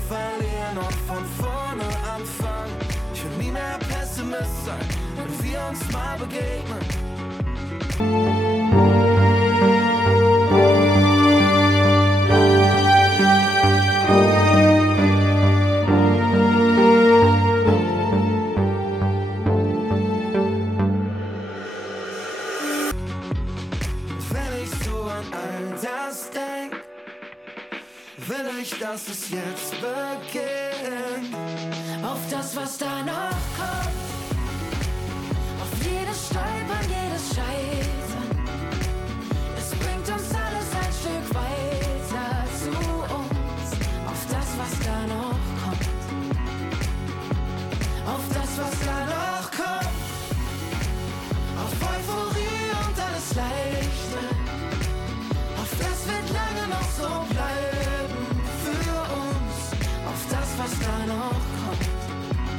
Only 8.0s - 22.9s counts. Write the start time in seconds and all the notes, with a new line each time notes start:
Already playing: G2 D3 F3 A3 A4 A5
8.27 G2
8.71 G2 D3 G3 A#3 G4 A#4 A#5
9.17 G2
9.62 G2 G3
10.06 G2
10.50 G2 D3 G3 A3 D4 G4 D5 D6
10.95 G2
11.40 G2
11.85 G2
12.29 G2 D3 G3 A3 G4 G5 G6
12.74 G2
13.19 G2 G3
13.64 G2
14.08 G2 A#2 G3 A3 D#4 G4 D#5 D#6
14.53 G2
14.98 G2 D4 D5 D6
15.43 G2
15.88 G2 D3 F3 A#3 D4 A#4 A#5
16.33 G2
16.77 G2 G3
17.22 G2
17.67 G2 D3 F3 A3 D4 A4 A5
18.12 G2
18.56 G2 G3 G4 G5
19.01 G2
19.46 G2 D3 F3 A3 D4 A4 A5, cymbal swell
19.91 G2
20.35 G2 G3
20.79 G2
22.59 D4 D6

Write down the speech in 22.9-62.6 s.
Und wenn ich so an all das denke will ich, dass es jetzt beginnt. Auf das, was da noch kommt. Auf jedes Stolpern,